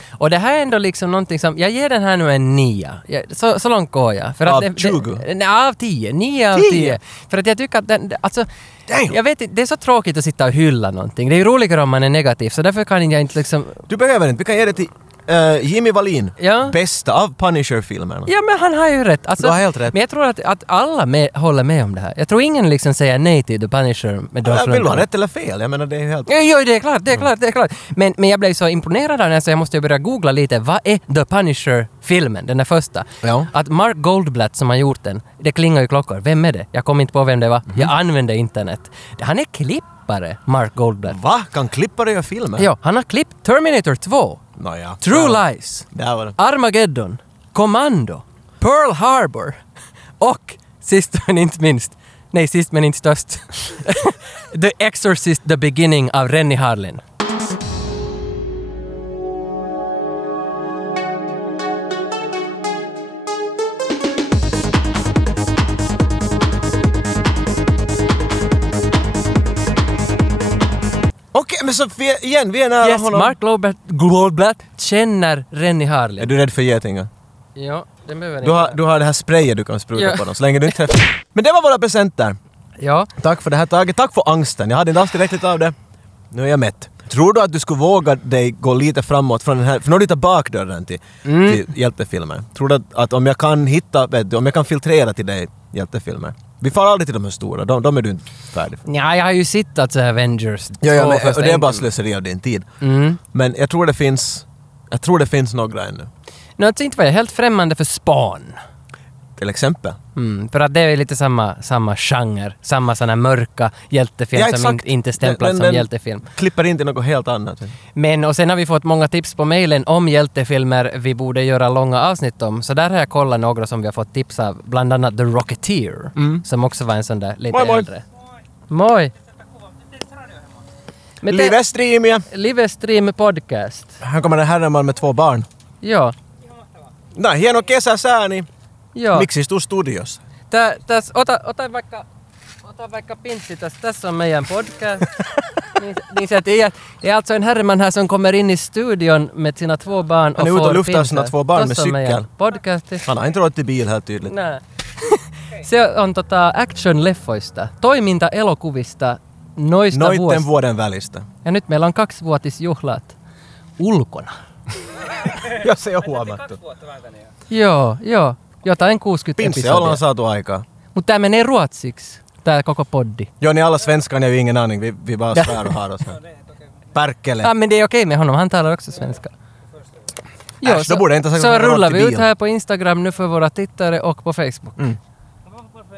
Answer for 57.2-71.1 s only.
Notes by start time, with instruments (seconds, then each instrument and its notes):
Already playing: synth drone F#3 G#3
57.29 acid bass A3, closed hi-hat
57.40 acid bass A3, open hi-hat
57.50 acid bass F#3, cross-stick, closed hi-hat
57.61 synth drone F#3 F#4, ambient pad D#4, crash, impact
57.74 ambient pad G#4
57.78 ambient pad G#5
58.00 ambient pad D#5
60.96 supersaw synth F#4
61.59 supersaw synth F#4
61.91 supersaw synth F#4
62.12 supersaw synth A4
62.33 supersaw synth F#4
62.64 supersaw synth G#4
63.27 supersaw synth G#4
63.59 supersaw synth A4
63.80 supersaw synth C5
63.90 snare
64.01 supersaw synth C#5, snare
64.18 snare
64.32 synth drone G#3 G#4, acid bass G#3, kick, cross-stick, closed hi-hat, crash
64.42 analog synth bass G#1, acid bass D#4, closed hi-hat
64.53 analog synth bass G#1, acid bass D#4, cross-stick, open hi-hat
64.63 analog synth bass G#1, acid bass G#3, closed hi-hat
64.74 acid bass D#4, kick, cross-stick, clap, closed hi-hat
64.84 analog synth bass G#1, acid bass D#4, closed hi-hat
64.95 analog synth bass G#1, acid bass G#3, clap, open hi-hat
65.05 analog synth bass G#1, acid bass D#4, cross-stick, closed hi-hat
65.16 acid bass D#4, kick, closed hi-hat
65.26 analog synth bass G#1, acid bass G#3, cross-stick, closed hi-hat
65.37 analog synth bass G#2, acid bass D#4, open hi-hat
65.47 analog synth bass G#1, acid bass D#4, cross-stick, closed hi-hat
65.58 acid bass G#3, kick, clap, closed hi-hat
65.68 analog synth bass G#1, acid bass D#4, closed hi-hat
65.79 analog synth bass G#1, acid bass D#4, cross-stick, open hi-hat
65.89 analog synth bass G#1, acid bass G#3, closed hi-hat
66.00 acid bass D#4, kick, cross-stick, closed hi-hat
66.10 analog synth bass G#1, acid bass D#4, closed hi-hat
66.21 analog synth bass G#1, acid bass G#3, cross-stick, open hi-hat
66.31 analog synth bass G#1, acid bass D#4, closed hi-hat
66.42 acid bass D#4, kick, clap, closed hi-hat
66.52 analog synth bass G#1, acid bass G#3, cross-stick, closed hi-hat
66.63 analog synth bass G#1, acid bass D#4, open hi-hat
66.73 analog synth bass G#1, acid bass D#4, cross-stick, closed hi-hat
66.84 acid bass G#3, kick, closed hi-hat
66.94 analog synth bass G#1, acid bass D#4, cross-stick, closed hi-hat
67.05 analog synth bass G#2, acid bass D#4, open hi-hat
67.15 analog synth bass G#1, acid bass G#3, closed hi-hat
67.26 acid bass D#4, kick, cross-stick, clap, closed hi-hat
67.36 analog synth bass G#1, acid bass D#4, closed hi-hat
67.47 analog synth bass G#1, acid bass G#3, cross-stick, open hi-hat
67.57 analog synth bass G#1, acid bass D#4, closed hi-hat
67.68 acid bass D#4, kick, cross-stick, closed hi-hat
67.78 analog synth bass G#1, acid bass G#3, closed hi-hat
67.89 analog synth bass G#1, acid bass D#4, open hi-hat
67.99 analog synth bass G#1, acid bass D#4, cross-stick, closed hi-hat
68.10 acid bass G#3, kick, clap, closed hi-hat
68.20 analog synth bass G#1, acid bass D#4, cross-stick, closed hi-hat
68.31 analog synth bass G#1, acid bass D#4, clap, open hi-hat
68.41 analog synth bass G#1, acid bass G#3, cross-stick, closed hi-hat
68.52 acid bass D#4, kick, closed hi-hat
68.62 analog synth bass G#1, acid bass D#4, closed hi-hat
68.73 analog synth bass G#2, acid bass G#3, cross-stick, open hi-hat
68.83 analog synth bass G#1, acid bass D#4, closed hi-hat
68.94 acid bass D#4, kick, cross-stick, clap, closed hi-hat
69.04 analog synth bass G#1, acid bass G#3, closed hi-hat
69.14 analog synth bass G#1, acid bass D#4, cross-stick, open hi-hat
69.25 analog synth bass G#1, acid bass D#4, closed hi-hat
69.35 acid bass G#3, kick, closed hi-hat
69.46 analog synth bass G#1, acid bass D#4, cross-stick, closed hi-hat
69.56 analog synth bass G#1, acid bass D#4, open hi-hat
69.67 analog synth bass G#1, acid bass G#3, cross-stick, closed hi-hat
69.77 acid bass D#4, kick, clap, closed hi-hat
69.88 analog synth bass G#1, acid bass D#4, cross-stick, closed hi-hat
69.98 analog synth bass G#1, acid bass G#3, open hi-hat
70.09 analog synth bass G#1, acid bass D#4, closed hi-hat
70.19 acid bass D#4, kick, cross-stick, closed hi-hat
70.30 analog synth bass G#1, acid bass G#3, closed hi-hat
70.40 analog synth bass G#2, acid bass G#3, cross-stick, open hi-hat
70.51 analog synth bass G#1, acid bass G#3, closed hi-hat
70.61 acid bass G#3, kick, cross-stick, clap, closed hi-hat
70.72 analog synth bass G#1, acid bass G#3, closed hi-hat
70.82 analog synth bass G#1, acid bass G#3, open hi-hat
70.93 analog synth bass G#1, acid bass G#3, cross-stick, closed hi-hat
71.03 acid bass D#4, synth drone D#4, kick, cross-stick, closed hi-hat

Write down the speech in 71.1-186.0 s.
Okej, men så vi, igen, vi är nära Yes, honom. Mark Goldblatt, Goldblatt känner Rennie Är Harlin. du rädd för getingar? Ja, den behöver Du har, du har det här sprayet du kan spruta Ja. på dem så länge du inte träffar. Men det var våra presenter. Ja. Tack för det här taget. Tack för angsten. Jag hade inte alls tillräckligt av det. Nu är jag mätt. Tror du att du skulle våga dig gå lite framåt från den här, för nu har du hittat bakdörren till, Mm. till hjältefilmer. Tror du att, att om jag kan hitta, vet du, om jag kan filtrera till dig hjältefilmer. Vi får aldrig till de här stora, de, de är du inte färdig för. Ja, jag har ju sett alltså Avengers Ja, ja, men, och det är bara slöseri av din tid. Mm. Men jag tror det finns, jag tror det finns några ännu. Nu, alltså inte var jag helt främmande för Spawn. Till exempel. Mm, för att det är lite samma, samma genre, samma här mörka hjältefilm Ja, som exakt. inte, stämplas Den- som den- hjältefilm. Klipper in till något helt annat. Men och sen har vi fått många tips på mejlen om hjältefilmer vi borde göra långa avsnitt om. Så där har jag kollat några som vi har fått tips av. Bland annat The Rocketeer, som också var en sån där lite Moi, moi. äldre. Moi! Men det- Live streamia. Livestream podcast. Här kommer en herreman med två barn. Ja, Nej, hieno kesä sääni. Ja. Miksi istuu studios? Tää, täs, ota, ota vaikka, ota vaikka pinssi tässä. Tässä on meidän podcast. niin, niin sä tiedät. Är alltså en herreman här som kommer in i studion med sina två barn Han är och ute och får luftar sina två barn med cykel. Podcasti. Han har inte råd till bil helt tydligt. Nää. Se on tota action-leffoista, toiminta-elokuvista noista Noitten vuosista. vuoden välistä. Ja nyt meillä on kaksivuotisjuhlat ulkona. Jos ei ole huomattu. Joo, joo. Jotain 60 Pinssi ollaan saatu aikaa. Mutta tää menee ruotsiksi, tää koko poddi. Jo, ni alla svenskar, ni har ju ingen aning. Vi, vi bara svär och har oss här. Perkele. Ja, men det är okej med honom, han talar också svenska. Äsch, då borde jag inte ha sagt så att han rullar vi ut här på Instagram nu för våra tittare och på Facebook. Mm.